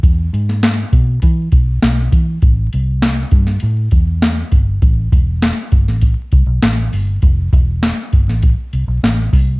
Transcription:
<<
  \new Staff \with { instrumentName = "Fingered electric bass" } { \clef bass \time 4/4 \key a \minor \tempo 4 = 100 e,8 gis,4 b,8 e8 b,,8 b,,8 e8 | a,,8 c,4 g,8 a,8 e,4 g,,8 | a,,8 e,,8. r16 g,,16 a,,8 r16 c,16 b,,16 a,,8 g,,8 | f,,8 e,,8. r16 g,,16 a,,8 r16 c,16 b,,16 a,,8 c,8 | }
  \new DrumStaff \with { instrumentName = "Drums" } \drummode { \time 4/4 <hh bd>8 hh16 sn16 <hh sn>8 <hh bd>8 <hh bd>8 <hh bd>8 <hh sn>8 <hh bd>8 | <hh bd>8 hh8 <hh sn>8 <hh bd>16 sn16 hh8 <hh bd>8 <hh sn>8 <hh bd>8 | <hh bd>8 <hh bd>8 <hh sn>8 <hh bd>16 sn16 <hh bd>8 <hh bd>8 <hh sn>8 hho8 | <hh bd>8 <hh bd>8 <hh sn>8 <hh bd>16 sn16 <hh bd>8 hh8 <hh sn>8 <hho bd>8 | }
>>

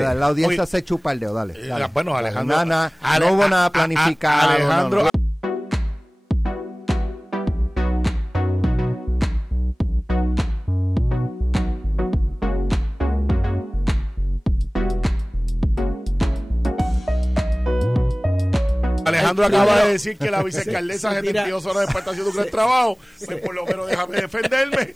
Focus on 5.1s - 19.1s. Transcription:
<<
  \new Staff \with { instrumentName = "Grand piano" } { \time 4/4 \key b \major \tempo 4 = 103 r1 | r1 | r1 | r1 |
r1 | fis''8 dis''8 dis''8 b'4 dis''8 cis''4 | }
  \new Staff \with { instrumentName = "Synth pluck" } { \time 4/4 \key b \major r8 <g b e' fis'>4~ <g b e' fis'>16 r8 <g b e' fis'>8 r16 <g b e' fis'>8 r16 <g b e' g'>16 | r8 <fis b dis' fis'>8. r16 <fis b dis' fis'>16 r16 <fis b dis' fis'>16 <fis b dis' fis'>4. r16 | r8 <fis b dis' fis'>4~ <fis b dis' fis'>16 r8 <fis b dis' fis'>8 r16 <fis b dis' fis'>8 r16 <fis b dis' fis'>16 | r8 <gis ais cis' fis'>8. r16 <gis ais cis' fis'>16 r16 <gis ais cis' fis'>16 <gis ais cis' fis'>4. r16 |
r8 <g b e' fis'>4~ <g b e' fis'>16 r8 <gis ais cis' fis'>8 r16 <gis ais cis' e'>8 r16 <gis ais cis' fis'>16 | <fis b dis' fis'>4 r8 <fis b dis' fis'>16 r16 <fis b dis' fis'>4 r8 <fis b dis' fis'>16 r16 | }
  \new Staff \with { instrumentName = "Analog synth bass" } { \clef bass \time 4/4 \key b \major r1 | b,,8 b,,4 fis,8 b,8. b,,8. b,,8 | b,,8 b,,4 fis,8 b,8. b,,8. gis,,8 | fis,,8 fis,,4 cis,8 fis,8. fis,,8. fis,,8 |
e,,8 e,,4 e,,8 fis,,8. fis,,8. ais,,8 | b,,8 b,,4~ b,,16 b,8. fis,8. b,,8. | }
  \new DrumStaff \with { instrumentName = "Drums" } \drummode { \time 4/4 bd4 <hc bd>4 bd4 <hc bd>4 | bd4 <hc bd>4 bd4 <hc bd>4 | bd4 <hc bd>4 bd4 <hc bd>4 | bd4 <hc bd>4 bd4 <hc bd>4 |
bd16 hh8 hh16 <hc bd>16 hh8 hh16 bd16 hh8 hh16 <hc bd>16 hh8 hh16 | <cymc bd>16 hh8 hh16 <hc bd>16 hh8 hh16 bd16 hh8 hh16 <hc bd>16 hh8 hh16 | }
>>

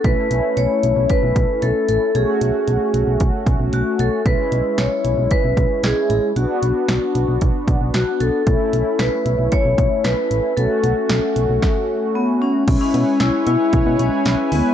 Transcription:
<<
  \new Staff \with { instrumentName = "Analog synth pad" } { \time 4/4 \key cis \phrygian \tempo 4 = 114 r1 | r1 | r1 | r1 |
r1 | r1 | <e' b' cis'' gis''>1 | }
  \new Staff \with { instrumentName = "Vibraphone" } { \time 4/4 \key cis \phrygian b'4 cis''4 b'4 a'8 a'8 | gis'2 r4 fis'8 a'8 | b'4 cis''4 b'4 gis'8 gis'8 | fis'2 r4 fis'8 a'8~ |
a'4 b'4 cis''4 b'4 | a'2. b8 cis'8~ | cis'16 cis'8. e'8 e'4 cis'4 b8 | }
  \new Staff \with { instrumentName = "Analog polysynth" } { \time 4/4 \key cis \phrygian <a cis' e'>1 | <a cis' fis'>1 | <gis cis' e'>1 | <b d' fis'>1 |
<a cis' e'>1 | <a cis' fis'>1 | <gis cis' e'>1 | }
  \new Staff \with { instrumentName = "FM bass" } { \clef bass \time 4/4 \key cis \phrygian b,,16 r16 b,,16 r16 b,,16 r16 b,,16 b,,16 r16 b,,16 b,,16 r16 b,,16 r16 a,,16 r16 | b,,16 r16 b,,16 r16 b,,16 r16 b,,16 b,,16 b,,16 r16 b,,16 b,,16 b,,16 r16 b,,16 r16 | b,,16 r16 b,,16 r16 b,,16 r16 b,,16 b,,16 r16 b,,16 b,,16 r16 b,,16 r16 a,,16 r16 | b,,16 r16 b,,16 r16 b,,16 r16 b,,16 b,,16 b,,16 r16 b,,16 b,,16 b,,16 r16 b,,16 r16 |
b,,16 r16 b,,16 r16 b,,16 r16 b,,16 b,,16 r16 b,,16 b,,16 r16 b,,16 r16 a,,16 r16 | b,,16 r16 b,,16 r16 b,,16 r16 b,,16 b,,16 r2 | b,,16 r16 b,16 r16 b,,16 r16 b,16 r16 b,,16 b,16 b,,16 r16 b,,16 r16 d,16 r16 | }
  \new DrumStaff \with { instrumentName = "Drums" } \drummode { \time 4/4 <hh bd>8 hh8 hh8 hh8 <hh bd>8 <hh bd>8 hh8 hh8 | hh8 hh8 hh8 hh8 <hh bd>8 <hh bd>8 hh8 hh8 | <hh bd>8 hh8 <hh sn>8 hh8 <hh bd>8 <hh bd>8 <hh sn>8 hh8 | hh8 hh8 <hh sn>8 hh8 <hh bd>8 <hh bd>8 <hh sn>8 hh8 |
<hh bd>8 hh8 <hh sn>8 hh8 <hh bd>8 <hh bd>8 <hh sn>8 hh8 | hh8 hh8 <hh sn>8 hh8 <bd sn>4 r4 | <cymc hh bd>8 hh8 <hh sn>8 hh8 <hh bd>8 hh8 <hh sn>8 hho8 | }
>>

